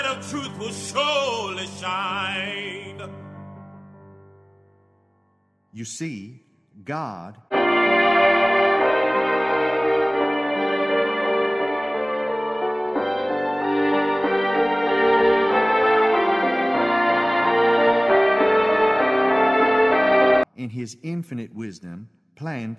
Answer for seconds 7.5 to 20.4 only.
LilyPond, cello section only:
\new Staff \with { instrumentName = "Cello section" } { \time 4/4 \key g \minor \tempo 4 = 94 f'2 ees'2 | d'2. r4 | r4 d4 g8 bes4. | a4 g4 f4 bes4 |
g8 a4 g8 a4 g4 | }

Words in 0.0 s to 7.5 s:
of truth will surely shine. You see, God,